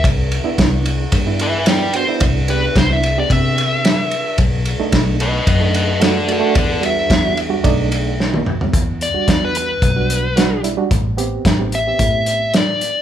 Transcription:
<<
  \new Staff \with { instrumentName = "Lead electric guitar" } { \time 4/4 \key e \minor \tempo 4 = 110 r2 r8 <b' e''>8 <d'' g''>8 c''8 | r8 b'8 c''16 e''8 d''16 e''2 | r4. <b' dis''>8 <b' dis''>8 <b' dis''>8 <a' d''>8 <a' d''>8 | <a' d''>8 e''4 r2 r8 |
r8 d''8 d''16 b'16 b'2 r8 | r4. e''4. d''4 | }
  \new Staff \with { instrumentName = "Reed electric piano" } { \time 4/4 \key e \minor r8. <b d' e'>4 r8 <b d' e'>8 r16 <b d' e'>16 r16 <b d' fis'>16 <b d' e'>16~ | <b d' e'>16 r16 <b d' g'>8 r16 <b d' e'>16 r16 <b d' g'>4. r8. | r8. <a d' dis'>4 r8 <a d' dis'>8 r16 <a d' fis'>16 r16 <a d' fis'>16 <a d' fis'>16 | r8 <g d' fis'>8 r16 <g d' fis'>16 r16 <g d' fis'>16 <a d' dis'>4. r8 |
r8. <g d' fis'>4 r8 <g d' fis'>8 r16 <g d' fis'>16 r16 <g d' e'>16 <g d' fis'>16 | r8 <b c' g'>8 r16 <b c' g'>16 r16 <b c' g'>4. r8. | }
  \new Staff \with { instrumentName = "Fingered electric bass" } { \clef bass \time 4/4 \key e \minor c,8. r16 c,4 g,2 | c,4 c,4 c2 | b,,8. r16 b,,4 fis,2 | e,4 e,4 b,,2 |
e,8. r16 e,4 b,,2 | a,,4 a,,4 a,2 | }
  \new DrumStaff \with { instrumentName = "Drums" } \drummode { \time 4/4 <bd cymr>8 cymr8 <bd cymr sn>8 cymr8 <bd cymr>8 cymr8 <cymr sn>8 cymr8 | <bd cymr>8 cymr8 <bd cymr sn>8 cymr8 <bd cymr>8 cymr8 <cymr sn>8 cymr8 | <bd cymr>8 cymr8 <bd cymr sn>8 cymr8 <bd cymr>8 cymr8 <cymr sn>8 cymr8 | <bd cymr>8 cymr8 <bd cymr sn>8 cymr8 <bd cymr>8 cymr8 sn16 tommh16 toml16 tomfh16 |
<hh bd>8 hh8 <hh bd sn>8 hh8 <hh bd>8 hh8 <hh sn>8 hh8 | <hh bd>8 hh8 <hh bd sn>8 hh8 <hh bd>8 hh8 <hh sn>8 hh8 | }
>>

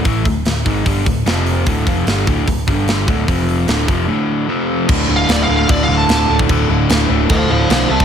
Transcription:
<<
  \new Staff \with { instrumentName = "Lead electric guitar" } { \time 4/4 \key d \minor \tempo 4 = 149 r1 | r1 | r1 | \tuplet 3/2 { r4 f''8 d''8 f''8 f''8 d''8 f''8 a''8~ } a''8 r8 |
r2 <c'' f''>8 <c'' f''>8 <c'' f''>8 <e'' a''>8 | }
  \new Staff \with { instrumentName = "Overdriven electric guitar" } { \clef bass \time 4/4 \key d \minor <a, e a>8 <d, a,>8 <d, a,>8 <gis, ees gis>8 <g, d g>8 <d, a,>8 <f, c f>4 | <d, a, d>8 <f, c f>8 <g, d g>8 <d, a, d>8 <d, a,>8 <g, d g>4 <d, a, d>8 | <f, c f>4 <d, a, d>8 <f, c f>8 <d, a, d>4 <f, c f>4 | <d, a, d>8 <d, a, d>8 <d, a, d>8 <d, a, d>8 <d, a, d>8 <d, a, d>8 <d, a, d>8 <d, a, d>8 |
<d, a, d>8 <d, a, d>8 <d, a, d>8 <d, a, d>8 <d, a, d>8 <d, a, d>8 <d, a, d>8 <c g c'>8 | }
  \new Staff \with { instrumentName = "Overdriven electric guitar" } { \clef bass \time 4/4 \key d \minor <a, e a>8 <d, a,>8 <d, a,>8 <gis, ees gis>8 <g, d g>8 <d, a,>8 <f, c f>4 | <d, a, d>8 <f, c f>8 <g, d g>8 <d, a, d>8 <d, a,>8 <g, d g>4 <d, a, d>8 | <f, c f>4 <d, a, d>8 <f, c f>8 <d, a, d>4 <f, c f>4 | <d, a, d>8 <d, a, d>8 <d, a, d>8 <d, a, d>8 <d, a, d>8 <d, a, d>8 <d, a, d>8 <d, a, d>8 |
<d, a, d>8 <d, a, d>8 <d, a, d>8 <d, a, d>8 <d, a, d>8 <d, a, d>8 <d, a, d>8 <c g c'>8 | }
  \new Staff \with { instrumentName = "Picked electric bass" } { \clef bass \time 4/4 \key d \minor a,,8 d,,8 d,,8 gis,,8 g,,8 d,,8 f,,4 | d,,8 f,,8 g,,8 d,,8 d,,8 g,,4 d,,8 | f,,4 d,,8 f,,8 r2 | d,,8 d,,8 d,,8 d,,8 d,,8 d,,8 d,,8 d,,8 |
d,,8 d,,8 d,,8 d,,8 d,,8 d,,8 b,,8 c,8 | }
  \new DrumStaff \with { instrumentName = "Drums" } \drummode { \time 4/4 <hho bd>8 <hho bd>8 <hho sn>8 <hho bd>8 <hho bd>8 <hho bd>8 <hho sn>8 hho8 | <hho bd>8 <hho bd>8 <hho sn>8 <hho bd>8 <hho bd>8 <hho bd>8 <hho sn>8 <hho bd>8 | <hho bd>8 hho8 <hho sn>8 <hho bd>8 r4 r4 | <cymc bd>4 <cymc sn>4 <cymc bd>4 <cymc sn>8. bd16 |
<cymc bd>4 <cymc sn>4 <cymc bd>4 <cymc sn>8. bd16 | }
>>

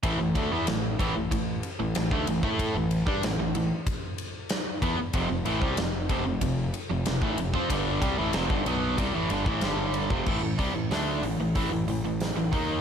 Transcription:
<<
  \new Staff \with { instrumentName = "Overdriven electric guitar" } { \clef bass \time 4/4 \key a \minor \tempo 4 = 94 <a, e>16 <a, e>16 <d a>16 <e b>16 <a, e>8 <a, e>16 <a, e>16 <a, e>8 r16 <a, e>16 <a, e>16 <d a>16 <a, e>16 <a e' a'>16~ | <a e' a'>16 <a, e>8 <g d'>16 <a, e>16 <a, e>16 <a, e>16 r4. r16 <e b>16 r16 | <f, c>16 <f, c>16 <a, e>16 <c g>16 <f, c>8 <f, c>16 <f, c>16 <f, c>8 r16 <f, c>16 <f, c>16 <a, e>16 <f, c>16 <f c'>16 | <g, d g>8 <c g>16 <a, e>16 <f, c>16 <g, d>16 <b, fis b>8 <c g>16 <a, e>16 <g, d>16 <a, e>16 <g, d g>8. <f, c>16 |
<a, e>16 <a, e>16 <c g>16 <a, e>16 <d a d'>8 <a, e>16 <a, e>16 <a, e>16 <a, e>16 <a, e>16 <a, e>8 <a, e>16 <dis bes dis'>8 | }
  \new Staff \with { instrumentName = "Overdriven electric guitar" } { \clef bass \time 4/4 \key a \minor <a, e>16 <a, e>16 <d a>16 <e b>16 <a, e>8 <a, e>16 <a, e>16 <a, e>8 r16 <a, e>16 <a, e>16 <d a>16 <a, e>16 <a e' a'>16~ | <a e' a'>16 <a, e>8 <g d'>16 <a, e>16 <a, e>16 <a, e>16 r4. r16 <e b>16 r16 | <f, c>16 <f, c>16 <a, e>16 <c g>16 <f, c>8 <f, c>16 <f, c>16 <f, c>8 r16 <f, c>16 <f, c>16 <a, e>16 <f, c>16 <f c'>16 | <g, d g>8 <c g>16 <a, e>16 <f, c>16 <g, d>16 <b, fis b>8 <c g>16 <a, e>16 <g, d>16 <a, e>16 <g, d g>8. <f, c>16 |
<a, e>16 <a, e>16 <c g>16 <a, e>16 <d a d'>8 <a, e>16 <a, e>16 <a, e>16 <a, e>16 <a, e>16 <a, e>8 <a, e>16 <dis bes dis'>8 | }
  \new Staff \with { instrumentName = "Picked electric bass" } { \clef bass \time 4/4 \key a \minor a,,16 a,,16 d,16 e,16 a,,8 a,,16 a,,16 a,,8 r16 a,,16 a,,16 d,16 a,,16 a,16~ | a,16 a,,8 g,16 a,,16 a,,16 a,,16 r4. r16 e,16 r16 | f,,16 f,,16 a,,16 c,16 f,,8 f,,16 f,,16 f,,8 r16 f,,16 f,,16 a,,16 f,,16 f,16 | g,,8 c,16 a,,16 f,,16 g,,16 b,,8 c,16 a,,16 g,,16 a,,16 g,,8. f,,16 |
a,,16 a,,16 c,16 a,,16 d,8 a,,16 a,,16 a,,16 a,,16 a,,16 a,,8 a,,16 dis,8 | }
  \new DrumStaff \with { instrumentName = "Drums" } \drummode { \time 4/4 <bd cymr>8 <bd cymr>8 <cymr sn>8 <bd cymr>8 <bd cymr>8 cymr8 <cymr sn>16 bd16 cymr16 bd16 | <bd cymr>8 cymr16 bd16 <cymr sn>8 cymr8 <bd cymr>8 cymr8 <cymr sn>8 <bd cymr>8 | <bd cymr>8 cymr16 bd16 <cymr sn>8 <bd cymr>8 <bd cymr>8 cymr8 <cymr sn>16 bd16 cymr16 bd16 | <bd cymr>8 <bd cymr>8 <cymr sn>16 bd16 cymr8 <bd cymr>8 cymr16 bd16 <cymr sn>8 cymr16 bd16 |
<cymc bd>8 <hho bd>8 <hho sn>8 hho8 <hho bd>8 hho8 <hho sn>8 <hho bd>8 | }
>>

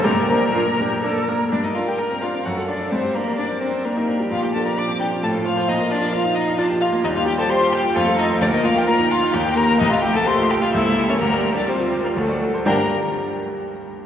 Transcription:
<<
  \new Staff \with { instrumentName = "Violin" } { \time 3/4 \key g \minor \tempo 4 = 129 bes'2 r4 | d''16 ees''16 f''16 g''16 bes''8 f''8 fis''8 d''8 | c''8 bes'8 d''8 c''8 bes'4 | f''16 g''16 a''16 bes''16 d'''8 g''8 a''8 f''8 |
ees''8 d''8 f''8 ees''8 d''8 f''8 | ees''16 f''16 g''16 a''16 c'''8 g''8 f''8 ees''8 | d''16 ees''16 f''16 g''16 bes''8 f''8 g''8 bes''8 | ees''16 f''16 g''16 a''16 c'''8 g''16 f''16 e''8. cis''16 |
bes'8. d''16 c''8. bes'16 a'4 | bes'8 r2 r8 | }
  \new Staff \with { instrumentName = "Cello" } { \time 3/4 \key g \minor bes,2 r4 | bes'2 a'4 | g'4 bes'4 g'4~ | g'2 f'4~ |
f'2. | g'4 g'4 a'4 | bes'2 ees'4 | g'2 a'4 |
g'4 f'4 fis'8 r8 | d8 r2 r8 | }
  \new Staff \with { instrumentName = "Grand piano" } { \time 3/4 \key g \minor g,8 <bes d' bes'>8 <bes d' bes'>8 <bes d' bes'>8 <bes d' bes'>8 <bes d' bes'>8 | g,16 bes'16 d'16 bes'16 d'16 c'16 d'16 c'16 fis,16 a'16 d'16 d''16 | g,16 g'16 d'16 d''16 d'16 c'16 d'16 c'16 d'16 ees'16 d'16 g16 | bes,16 f'16 d'16 d''16 d'16 c'16 d'16 c'16 a,16 f'16 f16 c''16 |
bes,16 bes'16 f'16 bes'16 f'16 ees'16 f'16 ees'16 f'16 g'16 f'16 bes16 | ees,16 g'16 g16 c''16 g'16 f'16 g'16 f'16 f,16 a'16 f'16 c''16 | d,16 bes'16 f'16 bes'16 f'16 ees'16 f'16 ees'16 ees,16 bes'16 g'16 bes'16 | c,16 ees''16 g'16 a'16 g'16 f'16 g'16 f'16 cis,16 e''16 g'16 ais'16 |
d,16 d''16 g'16 bes'16 g'16 f'16 g'16 f'16 d,16 d''16 fis'16 c''16 | <g, g d' g' d'' g''>8 r2 r8 | }
  \new Staff \with { instrumentName = "Violin" } { \time 3/4 \key g \minor bes'2~ bes'8 r8 | d'16 ees'16 f'16 g'16 bes'8 f'8 fis'8 d'8 | c'8 bes8 d'8 c'8 bes4 | f'16 g'16 a'16 bes'16 d''8 g'8 a'8 f'8 |
ees'8 d'8 f'8 ees'8 d'8 f'8 | ees'16 f'16 g'16 a'16 c''8 g'8 f'8 ees'8 | d'16 ees'16 f'16 g'16 bes'8 f'8 g'8 bes'8 | ees'16 f'16 g'16 a'16 c''8 g'16 f'16 e'8. cis'16 |
bes8. d'16 c'8. bes16 a4 | bes8 r2 r8 | }
  \new Staff \with { instrumentName = "Viola" } { \time 3/4 \key g \minor g'4 f'8 g'8 a'8 bes'8 | d'16 ees'16 f'16 g'16 bes'8 f'8 fis'8 d'8 | c'8 bes8 d'8 c'8 bes4 | f2.~ |
f2. | g4 g4 a4 | bes4 bes4 bes4 | a4 a4 ais4 |
g2 fis8 r8 | d'8 r2 r8 | }
>>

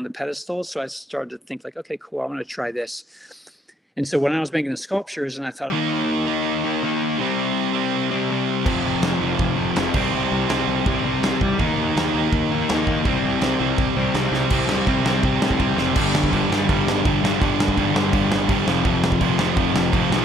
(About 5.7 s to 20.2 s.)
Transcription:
<<
  \new Staff \with { instrumentName = "Distorted electric guitar" } { \clef bass \time 4/4 \key c \major \tempo 4 = 164 <ees bes ees'>2~ <ees bes ees'>8 <ees bes ees'>8 <ees bes ees'>4 | <c g c'>2~ <c g c'>8 <c g c'>8 <c g c'>4 | <f, c f>2~ <f, c f>8 <f, c f>8 <f, c f>8 <c g c'>8~ | <c g c'>2 <c g c'>8 <c g c'>4 r8 |
<ees bes ees'>2~ <ees bes ees'>8 <ees bes ees'>8 <ees bes ees'>4 | <c g c'>2~ <c g c'>8 <c g c'>8 <c g c'>4 | <c g c'>4 <c g c'>8 <c g c'>8 <c g c'>4 <c g c'>8 <c g c'>8 | <g, d g>4 <g, d g>8 <g, d g>8 <g, d g>4 <g, d g>8 <g, d g>8 |
<g, d g>4 <g, d g>8 <g, d g>8 <g, d g>4 <g, d g>8 <f, c f>8 | <f, c f>4 <f, c f>8 <f, c f>8 <f, c f>4 <f, c f>8 <f, c f>8 | }
  \new Staff \with { instrumentName = "Distorted electric guitar" } { \clef bass \time 4/4 \key c \major <ees bes ees'>4. <ees bes ees'>2~ <ees bes ees'>8 | <c g c'>4. <c g c'>2~ <c g c'>8 | <f, c f>4. <f, c f>2 <c g c'>8~ | <c g c'>4 <c g c'>2~ <c g c'>8 r8 |
<ees bes ees'>4. <ees bes ees'>2~ <ees bes ees'>8 | <c g c'>4. <c g c'>2~ <c g c'>8 | <c g c'>4 <c g c'>8 <c g c'>8 <c g c'>4 <c g c'>8 <c g c'>8 | <g, d g>4 <g, d g>8 <g, d g>8 <g, d g>4 <g, d g>8 <g, d g>8 |
<g, d g>4 <g, d g>8 <g, d g>8 <g, d g>4 <g, d g>8 <f, c f>8 | <f, c f>4 <f, c f>8 <f, c f>8 <f, c f>4 <f, c f>8 <f, c f>8 | }
  \new Staff \with { instrumentName = "Picked electric bass" } { \clef bass \time 4/4 \key c \major r1 | r1 | f,,8 f,,8 f,,8 f,,8 f,,8 f,,8 f,,8 c,8 | c,8 c,8 c,8 c,8 c,8 c,8 c,8 c,8 |
ees,8 ees,8 ees,8 ees,8 ees,8 ees,8 ees,8 ees,8 | c,8 c,8 c,8 c,8 c,8 c,8 c,8 c,8 | c,8 c,8 c,8 c,8 c,8 a,8 c,8 f,,8 | g,,4 g,,8 g,,8 g,,8 g,,8 g,,8 g,,8 |
g,,4 g,,8 g,,8 g,,8 g,,8 g,,8 f,,8 | f,,4 f,,8 f,,8 f,,8 f,,8 f,,8 b,,8 | }
  \new DrumStaff \with { instrumentName = "Drums" } \drummode { \time 4/4 r4 r4 r4 r4 | r4 r4 r4 r4 | <cymc bd>4 <cymr sn>4 <bd cymr>4 <cymr sn>8 <cymc bd>8 | r4 <cymr sn>4 <bd cymr>4 <cymr sn>8 bd8 |
<bd cymr>4 <cymr sn>4 <bd cymr>4 <cymr sn>8 bd8 | <bd cymr>4 <cymr sn>4 <bd cymr>4 <cymr sn>8 sn8 | <cymc bd>8 sn8 <bd cymr>8 sn8 <bd cymr>8 sn16 bd16 <bd cymr>8 sn8 | <cymc bd>8 sn16 bd16 <cymc bd>8 sn8 <cymc bd>8 sn8 <cymc bd>8 sn8 |
<cymc bd>8 sn16 bd16 <cymc bd>8 sn8 <cymc bd>8 sn8 <cymc bd>8 sn8 | <cymc bd>8 sn16 bd16 <cymc bd>8 sn8 <cymc bd>8 sn8 <cymc bd>8 sn8 | }
>>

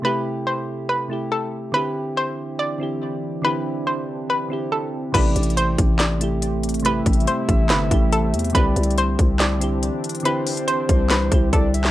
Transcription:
<<
  \new Staff \with { instrumentName = "Soft synth lead" } { \time 4/4 \key a \minor \tempo 4 = 141 r1 | r1 | r1 | d''4 r2. |
e''1 | d''4 r2. | c''2. d''8 e''8 | }
  \new Staff \with { instrumentName = "Synth pluck" } { \time 4/4 \key a \minor b'4 c''4 b'4 a'8 r8 | b'4 c''4 d''2 | b'4 c''4 b'4 a'8 r8 | b'4 c''4 d''2 |
b'4 c''4 b'4 a'8 r8 | b'4 c''4 d''2 | b'4 c''4 b'4 a'8 r8 | }
  \new Staff \with { instrumentName = "Synth keys" } { \time 4/4 \key a \minor <c a e' g'>2 r8 <c a e' g'>4. | <d c' e' g'>2 r8 <d c' e' g'>4. | <d c' e' g'>2 r8 <d c' e' g'>4. | <c a e' g'>2 r8 <c a e' g'>4. |
<c a e' g'>2 r8 <c a e' g'>4. | <d c' e' g'>2 r8 <d c' e' g'>4. | <d c' e' g'>2 r8 <d c' e' g'>4. | }
  \new Staff \with { instrumentName = "Ambient pad" } { \time 4/4 \key a \minor r1 | <e c' d'>1~ | <e c' d'>1 | <g a c'>1~ |
<g a c'>1 | <e d'>1~ | <e d'>1 | }
  \new Staff \with { instrumentName = "808-style bass" } { \clef bass \time 4/4 \key a \minor r1 | r1 | r1 | a,,8 a,,4 a,,2~ a,,8~ |
a,,8 a,,8 r8 a,,8 g,,8 a,,4 e,8 | c,8 c,4 c,4.~ c,16 r8. | r4. c,4 c,8 c,4 | }
  \new DrumStaff \with { instrumentName = "Drums" } \drummode { \time 4/4 r4 r4 r4 r4 | r4 r4 r4 r4 | r4 r4 r4 r4 | \tuplet 3/2 { <cymc hh bd>16 r16 r16 hh16 hh16 hh16 } hh8 <hh bd>8 <hc hh sn>8 hh8 hh8 hh32 hh32 hh32 hh32 |
\tuplet 3/2 { hh16 r16 r16 <hh bd>16 hh16 hh16 } hh8 <hh bd>8 <hc hh sn>8 <hh bd>8 hh8 hh32 hh32 hh32 hh32 | \tuplet 3/2 { <hh bd>16 r16 r16 hh16 hh16 hh16 } hh8 <hh bd>8 <hc hh sn>8 hh8 hh8 hh32 hh32 hh32 hh32 | hh8 <hh hho>16 hh16 hh8 <hh bd>8 <hc hh sn>8 <hh bd>8 <hh bd>8 hh16 <hc sn>16 | }
>>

